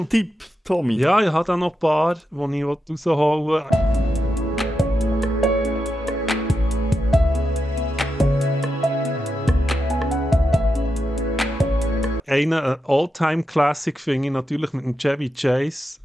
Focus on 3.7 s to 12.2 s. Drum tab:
HH |x-x-x-x-x-x-x-x-|x-x-x-x-x-x-x-x-|x-x-x-x-x-x-x-x-|x-x-x-x-x-x-x-x-|
CP |--------x-------|--------x-------|--------x-------|--------x-------|
SD |--------------r-|------r---------|--------------r-|------r----r----|
BD |o---------o-----|----------o---o-|o---------o-----|------o-------o-|

HH |x-x-x-x-x-x-x-x-|
CP |--------x-------|
SD |--------------r-|
BD |o---------o-----|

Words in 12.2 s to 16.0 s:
Einen, ein All-Time-Classic, finde ich natürlich mit dem Chevy Chase.